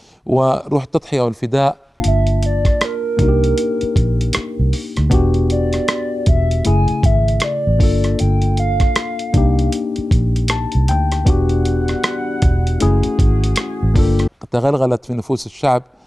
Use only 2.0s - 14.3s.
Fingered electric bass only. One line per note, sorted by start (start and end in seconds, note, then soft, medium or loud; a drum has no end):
2.05 2.71 G1 loud
3.20 3.53 C2 medium
3.83 muted fingered electric bass stroke soft
3.97 4.30 A#1 medium
4.37 muted fingered electric bass stroke soft
4.59 4.72 C2 medium
4.98 5.10 D2 medium
5.12 5.79 E1 medium
6.28 6.61 E1 medium
6.67 6.86 F#1 loud
6.90 muted fingered electric bass stroke soft
7.04 7.37 G#1 medium
7.67 7.83 A1 medium
7.81 8.14 G1 medium
8.21 8.87 G1 loud
9.35 9.68 C2 medium
9.98 muted fingered electric bass stroke soft
10.12 10.65 A#1 medium
10.75 10.90 C2 medium
10.90 11.29 D2 medium
11.27 11.94 E1 loud
12.43 12.76 E1 medium
12.83 13.02 F#1 loud
13.06 muted fingered electric bass stroke soft
13.20 13.53 G#1 medium
13.83 13.95 A1 medium
13.97 14.28 G1 medium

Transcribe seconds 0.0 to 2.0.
وروح التضحية والفداء